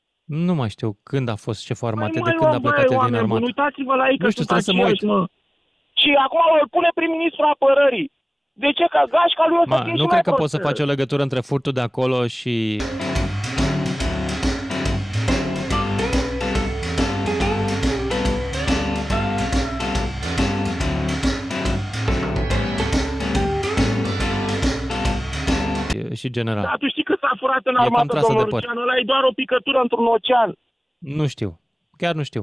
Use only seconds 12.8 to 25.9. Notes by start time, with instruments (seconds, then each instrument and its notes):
Already playing: fingered electric bass F#2, lead electric guitar C5
13.00 clean electric guitar D3 F#3 C4 E4, snare, ride
13.15 fingered electric bass G2, kick, snare, ride
13.43 fingered electric bass B2, snare, ride
13.57 clean electric guitar D3 F#3 C4 E4, fingered electric bass D3, kick, snare, ride
13.85 fingered electric bass C3, snare, ride
14.00 fingered electric bass D2, clean electric guitar D3 F#3 C4 E4, kick, ride
14.28 snare, ride
14.42 fingered electric bass F#2, kick, snare, ride
14.70 clean electric guitar D3 F#3 C4 E4, snare, ride
14.85 fingered electric bass G2, kick, ride
15.12 fingered electric bass A2, snare, ride
15.28 fingered electric bass F#1, clean electric guitar D3 F#3 C4 E4, lead electric guitar C5, kick, snare, ride
15.56 snare, ride
15.70 fingered electric bass G1, clean electric guitar G3 B3 F4 A4, lead electric guitar D5, kick, ride
15.98 fingered electric bass B1, lead electric guitar B4, snare, ride
16.13 fingered electric bass B1, kick, snare, ride
16.40 clean electric guitar G3 B3 F4 A4, snare, ride
16.55 fingered electric bass C2, lead electric guitar A4, kick, snare, ride
16.82 fingered electric bass E2, snare, ride
16.97 fingered electric bass G2, clean electric guitar G3 B3 F4 A4, kick, snare, ride
17.25 fingered electric bass F2, lead electric guitar G#4, snare, ride
17.40 fingered electric bass G1, clean electric guitar G3 B3 F4 A4, lead electric guitar A4, kick, ride
17.68 snare, ride
17.83 fingered electric bass B1, kick, snare, ride
17.97 lead electric guitar G4
18.10 clean electric guitar G3 B3 F4 A4, lead electric guitar B4, snare, ride
18.25 fingered electric bass C2, kick, snare, ride
18.52 fingered electric bass D2, lead electric guitar D5, snare, ride
18.67 fingered electric bass D2, clean electric guitar G3 B3 F4 A4, kick, snare, ride
18.95 snare, ride
19.10 fingered electric bass G1, clean electric guitar G3 B3 F4 A4, lead electric guitar F5, kick, ride
19.38 fingered electric bass B1, snare, ride
19.52 fingered electric bass B1, kick, snare, ride
19.67 lead electric guitar E5
19.80 clean electric guitar G3 B3 F4 A4, snare, ride
19.95 fingered electric bass C2, kick, ride
20.22 fingered electric bass E2, tonewheel organ A3 B3 D4 F4, snare, ride
20.37 fingered electric bass G2, clean electric guitar G3 B3 F4 A4, kick, snare, ride
20.65 fingered electric bass F2, snare, ride
20.80 fingered electric bass D2, clean electric guitar D3 F#3 C4 E4, kick, snare, ride
21.08 snare, ride
21.22 fingered electric bass F#2, kick, snare, ride
21.50 clean electric guitar D3 F#3 C4 E4, snare, ride
21.65 fingered electric bass G2, kick, ride
21.93 fingered electric bass A2, snare, ride
22.08 fingered electric bass B1, clean electric guitar D3 F#3 C4 E4, lead electric guitar A4, kick, snare
22.22 mid tom
22.35 tonewheel organ B3 C#4 E4 G4, kick
22.50 fingered electric bass A1, clean electric guitar A2 G3 B3 C#4, lead electric guitar C5, kick, ride
22.77 fingered electric bass C#2, lead electric guitar A4, snare, ride
22.92 fingered electric bass C#2, kick, snare, ride
23.20 clean electric guitar A2 G3 B3 C#4, snare, ride
23.35 fingered electric bass D2, lead electric guitar G4, kick, ride
23.63 fingered electric bass F#2, lead electric guitar A4, snare, ride
23.77 clean electric guitar A2 G3 B3 C#4, fingered electric bass A2, kick, snare, ride
24.04 fingered electric bass G2, tonewheel organ B3 D4 F4 A4, snare, ride
24.20 fingered electric bass G1, clean electric guitar G3 B3 F4 A4, kick, snare, ride
24.48 snare, ride
24.62 fingered electric bass B1, kick, snare, ride
24.90 clean electric guitar G3 B3 F4 A4, snare, ride
25.05 fingered electric bass C2, kick, ride
25.32 fingered electric bass D2, snare, ride
25.47 fingered electric bass D2, clean electric guitar G3 B3 F4 A4, kick, snare, ride
25.75 tonewheel organ C4 E4 F#4 A4, snare, ride
25.90 fingered electric bass D2